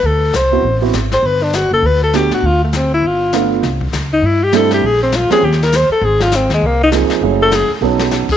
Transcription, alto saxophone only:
0.06 A4
0.36 C5
1.13 C5
1.27 B4
1.43 D4
1.55 F#4
1.73 A4
1.86 B4
2.03 A4
2.16 G4
2.34 F#4
2.46 F4
2.64 A3
2.76 C4
2.94 E4
3.07 F4
4.13 D#4
4.26 E4
4.43 G4
4.56 A4
4.74 G4
4.86 G#4
5.03 C4
5.16 F4
5.32 G#4
5.44 G4
5.63 A#4
5.76 C5
5.92 A4
6.05 G#4
6.23 F4
6.36 C4
6.54 G#3
6.66 A#3
6.83 D#4
7.42 A4
7.55 G#4
8.32 G#4

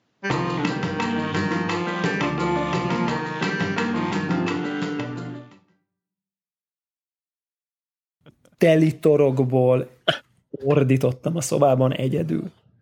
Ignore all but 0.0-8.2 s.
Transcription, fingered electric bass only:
0.30 C2
0.82 G2
1.34 G2
2.21 D2
2.73 C2
3.60 G2
4.12 G2
4.99 B2
5.52 G2

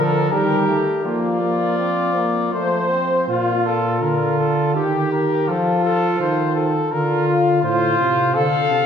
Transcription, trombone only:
Already playing: F3
0.31 G3
0.68 A3
1.05 A#3
1.42 A#3
1.79 C4
2.16 A#3
2.53 A3
2.91 C4

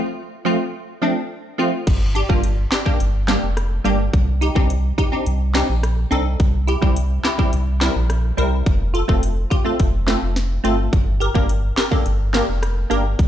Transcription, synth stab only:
0.45 F3 A3 C4 F4
1.02 F3 A3 C4 D4
1.58 F3 A3 C4 F4
2.15 D4 G4
2.29 G3 A#3 D4 F4
2.71 D4 G4
2.86 G3 A#3 D4 G4
3.28 G3 A#3 D4 G4
3.84 G3 A#3 D4 G4
4.41 D#4 G4
4.55 C4 D4 D#4 G4
4.98 D#4 G4
5.12 C4 D4 D#4 G4
5.54 C4 D4 D#4 G4
6.11 C4 D4 D#4 A4
6.67 E4 G4
6.82 G3 C4 E4 G4
7.24 E4 G4
7.38 G3 C4 E4 G4
7.81 G3 C4 E4 A#4
8.37 G3 C4 E4 A#4
8.94 F4 A4
9.08 A3 C4 F4 A4
9.50 F4 G4
9.65 A3 C4 F4 A4
10.07 A3 C4 F4 A4
10.64 A3 C4 F4 A4
11.20 G4 A#4
11.34 A#3 D4 G4 A#4
11.77 G4 A#4
11.91 A#3 D4 G4 A4
12.33 A#3 D4 G4 A#4
12.90 A#3 D4 G4 A#4

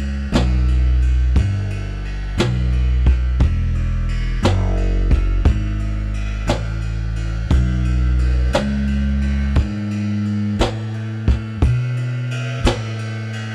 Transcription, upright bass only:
Already playing: C#2
0.32 B1
1.36 G1
2.38 B1
3.40 E1
4.43 F#1
5.45 G#1
6.47 A1
7.51 B1
8.54 C#2
9.56 G#2
10.59 A2
11.62 B2
12.64 A2

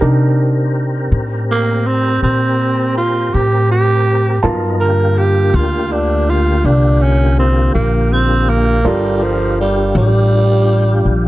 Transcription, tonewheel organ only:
0.01 C4 G4 A#4
4.43 F#3 B3 D#4 A#4
4.81 D3 A#3 F4 G4
8.84 D4 F4 G4

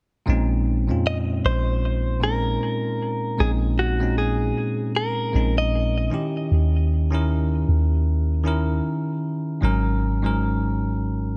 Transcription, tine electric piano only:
0.26 A#2 G#3 C4 C#4 D#4
0.87 A#2 G#3 C4 C#4 F4
2.20 A#2 G#3 C4 C#4 D#4
3.38 A#2 G#3 C4 C#4 D#4
3.99 A#2 G#3 C4 C#4 D#4
5.32 A#2 G#3 C4 C#4 D#4
6.10 D#3 C#4 E4 G4
7.11 D#3 C#4 E4 A#4
8.44 D#3 C#4 E4 A#4
9.61 G#2 F#3 C#4 A#4
10.22 G#2 F#3 C#4 A#4

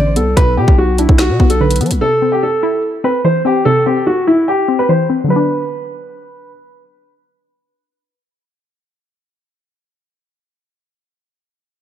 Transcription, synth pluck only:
Already playing: D3 B3 D4
0.16 B3
0.37 B2
0.58 B3
0.99 D4
1.40 B3
1.61 D3
1.81 B3
2.01 C3
2.22 C4
2.63 E4
3.04 C4
3.25 E3
3.45 C4
3.66 C3
3.87 C4
4.27 E4
4.68 C4
4.89 E3
5.10 C4
5.24 D3
5.28 F#3 B3
5.36 D4

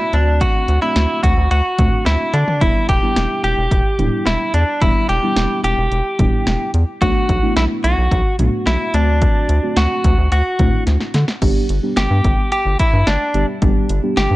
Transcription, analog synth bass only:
0.13 D2
0.68 D2
0.96 D2
1.24 D2
1.37 D2
1.51 D2
1.79 D2
2.06 D2
2.34 D3
2.61 E1
2.89 E1
3.16 E1
3.44 E1
3.57 E1
3.71 E1
3.99 E1
4.26 E1
4.54 E2
4.81 E1
5.09 E1
5.36 E1
5.64 E1
5.78 E1
5.91 E1
6.19 E1
6.46 E1
6.74 E2
7.02 B1
7.29 B1
7.57 B1
7.84 B1
7.98 B1
8.11 B1
8.39 B1
8.67 B1
8.94 D2
9.49 D2
9.77 D2
10.04 D2
10.18 D2
10.32 D2
10.59 D2
10.87 D2
11.14 D3
11.42 G1
11.69 G1
11.97 G1
12.11 G2
12.24 G1
12.66 G1
12.93 G2
13.07 G1
13.34 G1
13.62 G1
13.89 G1
14.17 G1
14.31 G2

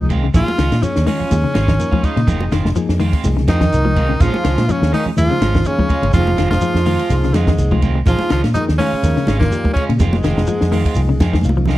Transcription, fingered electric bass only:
Already playing: C2
0.34 A#1
0.58 C#2
0.72 A#2
0.83 muted fingered electric bass stroke
0.97 D#2
1.21 muted fingered electric bass stroke
1.32 D#2
1.56 G#1
2.03 muted fingered electric bass stroke
2.17 A#2
2.28 F1
2.52 F1
2.65 F1
2.89 F2
3.24 C2
3.48 F2
3.73 C2
4.21 A#1
4.45 C#2
4.58 A#2
4.69 muted fingered electric bass stroke
4.82 D#2
5.06 muted fingered electric bass stroke
5.17 D#2
5.41 G#1
5.90 muted fingered electric bass stroke
6.02 G1
6.14 F1
6.38 F1
6.51 F1
6.74 F2
7.10 C2
7.34 F2
7.58 C2
8.07 A#1
8.31 C#2
8.44 A#2
8.55 muted fingered electric bass stroke
8.69 D#2
8.93 muted fingered electric bass stroke
9.03 D#2
9.27 G#1
9.76 muted fingered electric bass stroke
9.89 A#2
10.00 F1
10.24 F1
10.37 F1
10.62 F2
10.96 C2
11.21 F2
11.44 C2

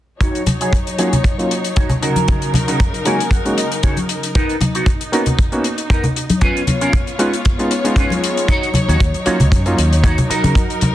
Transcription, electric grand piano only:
0.98 F#3 A#3 C#4 D#4 F4
1.38 F#3 A#3 C#4 D#4 F4
3.05 G#3 A#3 C#4 D#4 F#4
3.45 G#3 A#3 C#4 D#4 F#4
5.12 A#3 B3 C#4 D#4 F#4
5.52 A#3 B3 C#4 D#4 F#4
7.19 G#3 B3 C#4 D#4 F4
7.59 G#3 B3 C#4 D#4 F4
7.84 G#3 B3 C#4 D#4 F4
9.26 F#3 A#3 C#4 D#4 F4
9.66 F#3 A#3 C#4 D#4 F4

